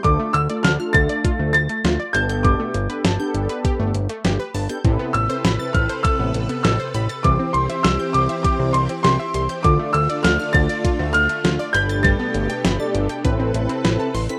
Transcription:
<<
  \new Staff \with { instrumentName = "Grand piano" } { \time 4/4 \key d \dorian \tempo 4 = 100 d'''8 e'''8 f'''8 a'''4 a'''4 g'''8 | d'''2. r4 | r8 e'''4 f'''8 e'''4 e'''4 | d'''8 c'''8 e'''8 d'''8 d'''8 c'''8 c'''8. r16 |
d'''8 e'''8 f'''8 a'''4 f'''4 g'''8 | a'''2. r4 | }
  \new Staff \with { instrumentName = "Synth pluck" } { \time 4/4 \key d \dorian d16 a16 r16 d''16 a''16 f'''16 r16 d''16 f'16 a16 r16 a16 f'16 d''16 a''16 g'''16 | b,16 a16 r16 b'16 a''16 g'''16 r16 b'16 g'16 a16 r16 a16 g'16 b'16 a''16 g'''16 | c16 b16 r16 c''16 b''16 a'''16 r16 c''16 a'16 b16 r16 b16 a'16 c''16 b''16 a'''16 | e16 c'16 r16 e''16 c'''16 g'''16 r16 e''16 g'16 c'16 r16 c'16 g'16 e''16 c'''16 g'''16 |
d16 a16 r16 d''16 a''16 f'''16 r16 d''16 f'16 a16 r16 a16 f'16 d''16 b''16 a'''16 | g16 b16 r16 g''16 b''16 a'''16 r16 g''16 b'16 c'16 r16 c'16 b'16 a''16 c'''16 b'''16 | }
  \new Staff \with { instrumentName = "Analog polysynth" } { \time 4/4 \key d \dorian <a d' f' a'>8 r16 <a d' f' a'>16 r16 <a d' f' a'>4~ <a d' f' a'>16 r4 <b d' g' a'>8~ | <b d' g' a'>8 r16 <b d' g' a'>16 r16 <b d' g' a'>4~ <b d' g' a'>16 r4 r16 <b d' g' a'>16 | <c' e' a' b'>8 r16 <c' e' a' b'>16 r16 <c' e' a' b'>4~ <c' e' a' b'>16 r4. | <c' e' g' c''>8 r16 <c' e' g' c''>16 r16 <c' e' g' c''>4~ <c' e' g' c''>16 r4 r16 <c' e' g' c''>16 |
<d' f' a' d''>8 r16 <d' f' a' d''>16 r16 <d' f' a' d''>4~ <d' f' a' d''>16 r4 <d' g' a' b'>8~ | <d' g' a' b'>8 r16 <d' g' a' b'>16 r16 <d' g' a' d''>8. <c' e' a' b'>4. r16 <c' e' a' b'>16 | }
  \new Staff \with { instrumentName = "String machine" } { \time 4/4 \key d \dorian r1 | r1 | <c a' b'>1 | <e c' g'>1 |
<d a f'>2.~ <d a f'>8 <b, a g'>8~ | <b, a g'>2 <c a' b'>2 | }
  \new Staff \with { instrumentName = "Analog synth bass" } { \clef bass \time 4/4 \key d \dorian d,16 r16 d,16 r16 d,16 r16 d,16 r8 d,16 d,16 r16 d,16 r16 g,,8~ | g,,16 r16 g,,16 r16 g,,16 r16 g,,16 r8 g,,16 g,,16 r16 g,,16 r16 g,,16 r16 | a,,16 r16 a,,16 r16 a,,16 r16 a,,16 r8 a,,16 a,,16 r16 a,,16 r16 a,,16 r16 | c,16 r16 c,16 r16 c,16 r16 c,16 r8 c,16 c,16 r16 c,16 r16 c,16 r16 |
d,16 r16 d,16 r16 d,16 r16 d,16 r8 d,16 d,16 r16 d,16 r16 g,,8~ | g,,16 r16 g,,16 r16 g,,16 r16 g,,16 r16 a,,16 a,,16 a,,16 r16 a,,16 r16 a,,16 r16 | }
  \new DrumStaff \with { instrumentName = "Drums" } \drummode { \time 4/4 <hh bd>8 hh16 hh16 <hh sn>8 <hh bd>16 hh16 <hh bd>8 hh16 hh16 <hh sn>8 hh16 hh16 | <hh bd>8 hh16 hh16 <hh sn>8 hh16 hh16 <hh bd>8 hh16 hh16 <hh sn>8 hho16 hh16 | <hh bd>8 hh16 hh16 <hh sn>8 <hh bd>16 hh16 <hh bd>8 hh16 hh16 <hh sn>8 hh16 hh16 | <hh bd>8 hh16 hh16 <hh sn>8 hh16 hh16 <hh bd>8 hh16 hh16 <hh sn>8 hh16 hh16 |
<hh bd>8 hh16 hh16 <hh sn>8 <hh bd>16 hh16 <hh bd>8 hh16 hh16 <hh sn>8 hh16 hh16 | <hh bd>8 hh16 hh16 <hh sn>8 hh16 hh16 <hh bd>8 hh16 hh16 <hh sn>8 hho16 hh16 | }
>>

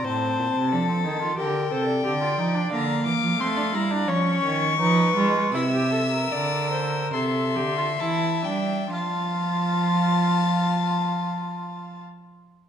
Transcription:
<<
  \new Staff \with { instrumentName = "Violin" } { \time 4/4 \key g \minor \tempo 4 = 80 a''2 g''2 | \key f \major bes''8 d'''8 c'''8 bes''8 des'''2 | e'''2 c'''4 a''8 g''8 | a''1 | }
  \new Staff \with { instrumentName = "Violin" } { \time 4/4 \key g \minor c''4 a'4 bes'8 c''16 d''4~ d''16 | \key f \major f''2 des''4 ces''4 | e''4 d''8 c''8 e''2 | f''1 | }
  \new Staff \with { instrumentName = "Viola" } { \time 4/4 \key g \minor c'4 d'16 c'16 ees'16 f'16 g'8 a'8 g'16 f'16 ees'16 d'16 | \key f \major bes4 c'16 d'16 e'16 d'16 des'4 ees'8 f'8 | e'16 g'16 a'16 bes'4~ bes'16 a'8 g'16 f'16 e'8 d'8 | f'1 | }
  \new Staff \with { instrumentName = "Cello" } { \clef bass \time 4/4 \key g \minor a,8 bes,16 c16 f8 ees8 d8 c8 d8 f8 | \key f \major d8 e16 f16 a8 g8 f8 ees8 f8 aes8 | c4 d4 c8 d8 e8 g8 | f1 | }
>>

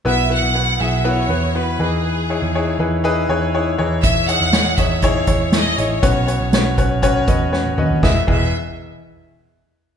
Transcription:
<<
  \new Staff \with { instrumentName = "Violin section" } { \time 4/4 \key e \major \tempo 4 = 120 e''8 fis''4 e''8 cis''4 b'8 gis'8~ | gis'4. r2 r8 | e''8 fis''4 e''8 cis''4 dis''8 cis''8~ | cis''4. r2 r8 |
e''8 e''8 r2. | }
  \new Staff \with { instrumentName = "Upright piano" } { \time 4/4 \key e \major <b e' fis' b'>8 <b e' fis' b'>8 <b e' fis' b'>8 <b e' fis' gis'>8 <b e' fis' b'>8 <b e' fis' b'>8 <b e' fis' b'>8 <dis' e' gis' b'>8~ | <dis' e' gis' b'>8 <dis' e' gis' cis''>8 <dis' e' gis' cis''>8 <dis' e' gis' b'>8 <dis' e' gis' b'>8 <dis' e' gis' cis''>8 <dis' e' gis' cis''>8 <dis' e' gis' cis''>8~ | <dis' e' gis' cis''>8 <dis' e' gis' cis''>8 <dis' e' gis' cis''>8 <dis' e' gis' cis''>8 <dis' e' gis' cis''>8 <dis' e' gis' cis''>8 <dis' e' gis' cis''>8 <dis' e' gis' dis''>8 | <cis' fis' b' cis''>8 <cis' fis' b' cis''>8 <cis' fis' b' cis''>8 <cis' fis' b' cis''>8 <cis' fis' b' cis''>8 <cis' fis' b' dis''>8 <cis' fis' b' cis''>8 <cis' fis' b' dis''>8 |
<e' gis' b' dis''>8 <e' gis' b' dis''>8 r2. | }
  \new Staff \with { instrumentName = "Upright piano" } { \clef bass \time 4/4 \key e \major b,4. r2 e8~ | e4 r2 r8 e8~ | e4 r2. | b,4. r2 r8 |
e,8 e,8 r2. | }
  \new Staff \with { instrumentName = "Picked electric bass" } { \clef bass \time 4/4 \key e \major b,,8. b,,8. b,,4 e,4 e,8~ | e,8. e,8. e,4 e,4 e,8~ | e,8. e,8. e,4 e,4 a,,8 | b,,8. b,,8. b,,4 e,4 dis,8 |
e,,16 r16 e,,8 r2. | }
  \new DrumStaff \with { instrumentName = "Drums" } \drummode { \time 4/4 r4 r4 r4 r4 | r4 r4 r4 r4 | <hh bd>8 hh8 <hh sn>8 <hh bd>8 <hh bd>8 <hh bd>8 <hh sn>8 hh8 | <hh bd>8 hh8 <hh sn>8 <hh bd>8 <hh bd>8 <hh bd>8 sn16 tommh16 toml16 tomfh16 |
<bd sn>8 <cymc bd>8 r4 r4 r4 | }
>>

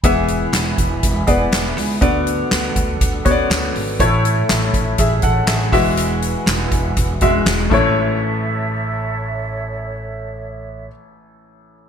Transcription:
<<
  \new Staff \with { instrumentName = "Flute section" } { \time 4/4 \key a \major \tempo 4 = 121 << { <e' gis'' b''>1 | <d' b' fis''>1 | <cis'' e''>2.~ <cis'' e''>8 <e' fis'' gis''>8~ | <e' fis'' gis''>2.~ <e' fis'' gis''>8 <a' cis'' e''>8~ |
<a' cis'' e''>1~ | <a' cis'' e''>1 | } \\ { e''1 | a'1~ | a'2.~ a'8 b'8~ | b'2.~ b'8 r8 |
r1 | r1 | } >> }
  \new Staff \with { instrumentName = "Grand piano" } { \time 4/4 \key a \major << { r1 | r1 | r2 <gis' e''>8 <a' fis''>8 <gis' e''>4 | r1 |
r1 | r1 | } \\ { <e b gis' e''>4. r4 <b gis' d''>4 r8 | <d b fis' d''>4. r4 <b fis' cis'' d''>4 r8 | <a, a e' cis''>4. r2 <e gis fis' e''>8~ | <e gis fis' e''>4 r4. <gis fis' e''>4 <a,, a e' cis''>8~ |
<a,, a e' cis''>1~ | <a,, a e' cis''>1 | } >> }
  \new Staff \with { instrumentName = "Upright bass" } { \clef bass \time 4/4 \key a \major e,,4 e,,8 e,,8 e,,8 e,,8 e,,8 cis,8 | d,4 d,8 d,8 d,8 d,8 d,8 gis,,8 | a,,4 a,,8 a,,8 a,,8 a,,8 a,,8 e,,8~ | e,,4 e,,8 e,,8 e,,8 e,,8 e,,8 a,,8~ |
a,,1~ | a,,1 | }
  \new DrumStaff \with { instrumentName = "Drums" } \drummode { \time 4/4 <hh bd>8 hh8 <hc hh sn>8 <hh bd>8 <hh bd>8 <hh bd>8 <hc hh sn>8 <hho sn>8 | <hh bd>8 hh8 <hc hh sn>8 <hh bd>8 <hh bd>8 <hh bd>8 <hc hh sn>8 hho8 | <hh bd>8 hh8 <hc hh sn>8 <hh bd>8 <hh bd>8 <hh bd>8 <hc hh sn>8 <hho bd sn>8 | hh8 hh8 <hc hh sn>8 <hh bd>8 <hh bd>8 <hh bd>8 <hc hh sn>8 <cymc bd>8 |
r4 r4 r4 r4 | r4 r4 r4 r4 | }
>>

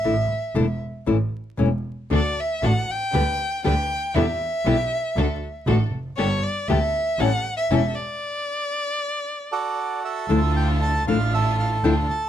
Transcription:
<<
  \new Staff \with { instrumentName = "Bandoneon" } { \time 4/4 \key d \major \tempo 4 = 117 << { r1 | r1 | r1 | r1 |
r2 r8 d''4 e''8~ | \key d \minor e''8 g''8 a''8 f''8 e''8 f''8 g''8 a''8 | } \\ { r1 | r1 | r1 | r1 |
r2 r8 <fis' a'>4 a'8~ | a'4. r8 a'2 | } >> }
  \new Staff \with { instrumentName = "Violin" } { \time 4/4 \key d \major e''4. r2 r8 | d''8 e''8 fis''8 g''4. g''4 | e''2. r4 | cis''8 d''8 e''4 fis''8. e''8. d''8~ |
d''2.~ d''8 r8 | \key d \minor r1 | }
  \new Staff \with { instrumentName = "String section" } { \time 4/4 \key d \major r1 | <d' fis' a'>8 r8 <d' fis' a'>8 r8 <d' g' b'>8 r8 <d' g' b'>8 r8 | <d' e' g'>8 r8 <d' e' g'>8 r8 <d' fis' a'>8 r8 <d' fis' a'>8 r8 | <b g' a'>8 r8 <b g' a'>8 r8 <cis' g' a'>8 r8 <cis' g' a'>8 r8 |
r1 | \key d \minor <d' e' f'>4. <d' e' f'>4. <d' e' f'>8 r8 | }
  \new Staff \with { instrumentName = "Nylon-string guitar" } { \time 4/4 \key d \major <d a d' e'>8 r8 <d a d' e'>8 r8 <e a cis' e'>8 r8 <e a cis' e'>8 r8 | <d a d' fis'>8 r8 <d a d' fis'>8 r8 <d g b g'>8 r8 <d g b g'>8 r8 | <b, d g b e'>8 r8 <b, d g b e'>8 r8 <d a d' fis'>8 r8 <d a d' fis'>8 r8 | <d g b g'>8 r8 <d g b g'>8 r8 <e g cis' e'>8 r8 <e g cis' e'>8 r8 |
r1 | \key d \minor <d f a d' e'>8 r4 <d f a d' e'>8 r4 <d f a d' e'>8 r8 | }
  \new Staff \with { instrumentName = "Double bass" } { \clef bass \time 4/4 \key d \major a,,8 r8 e,,8 r8 a,,8 r8 e,,8 r8 | d,8 r8 a,,8 r8 d,8 r8 d,8 r8 | e,8 r8 b,,8 r8 d,8 r8 a,,8 f,,8 | g,,8 r8 d,8 r8 a,,8 r8 e,,8 r8 |
r1 | \key d \minor d,4. a,,4. d,8 r8 | }
>>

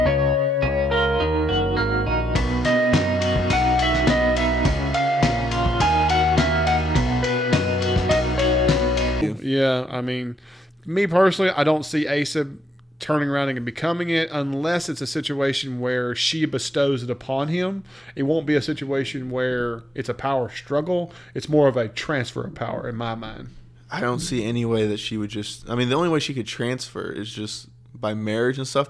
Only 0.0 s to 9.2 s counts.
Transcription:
<<
  \new Staff \with { instrumentName = "Electric slide guitar" } { \time 4/4 \key b \lydian \tempo 4 = 104 cis''4. ais'2 r8 | r8 dis''4. fis''8 e''8 dis''8 e''8 | r8 eis''4. gis''8 fis''8 e''8 fis''8 | r8 b'4. dis''8 cis''4. | }
  \new Staff \with { instrumentName = "Clean electric guitar" } { \time 4/4 \key b \lydian cis4 cis'8 eis'8 dis8 fis'8 ais8 dis'8 | b,4 dis'8 fis'8 dis'8 fis'8 b8 dis'8 | cis4 cis'8 eis'8 dis8 fis'8 ais8 dis'8 | b,4 dis'8 fis'8 dis'8 fis'8 b8 dis'8 | }
  \new Staff \with { instrumentName = "Picked electric bass" } { \clef bass \time 4/4 \key b \lydian cis,8 r8 cis,4 dis,8 fis,,8 gis,,8 ais,,8 | b,,8 r8 fis,4 b,,2 | cis,8 r8 ais,,4 dis,2 | b,,8 r8 fis,4 b,,2 | }
  \new DrumStaff \with { instrumentName = "Drums" } \drummode { \time 4/4 r4 r4 r4 r4 | <bd cymr>8 <cymr sn>8 <cymr sn>8 cymr16 bd16 <bd cymr>8 cymr16 sn16 <cymr sn>8 cymr8 | <bd cymr>8 cymr8 <cymr sn>8 cymr16 bd16 <bd cymr>8 cymr8 <cymr sn>8 cymr8 | <bd cymr>8 cymr8 <cymr sn>8 cymr16 <bd sn>16 <bd cymr>8 cymr8 <cymr sn>8 cymr8 | }
>>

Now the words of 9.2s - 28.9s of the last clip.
you. Yeah, I mean, me personally, I don't see Asa turning around and becoming it unless it's a situation where she bestows it upon him. It won't be a situation where it's a power struggle. It's more of a transfer of power in my mind. I don't see any way that she would just. I mean, the only way she could transfer is just by marriage and stuff.